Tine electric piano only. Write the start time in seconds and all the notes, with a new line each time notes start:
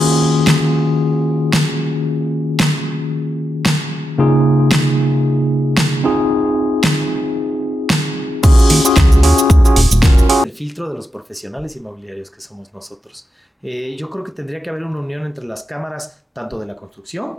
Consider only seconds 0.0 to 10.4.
Already playing: D#3 A#3 C#4 F4 F#4 G#4
4.18 C#3 A#3 D#4 F4 G#4
6.03 C4 D#4 F4 G#4
8.43 C#4 F4 F#4 G#4
8.85 C#4 F4 F#4 G#4
9.23 C#4 F4 F#4 G#4
9.64 C#4 F4 F#4 G#4
10.02 C#4 F4 F#4 A#4
10.29 C#4 F4 F#4 G#4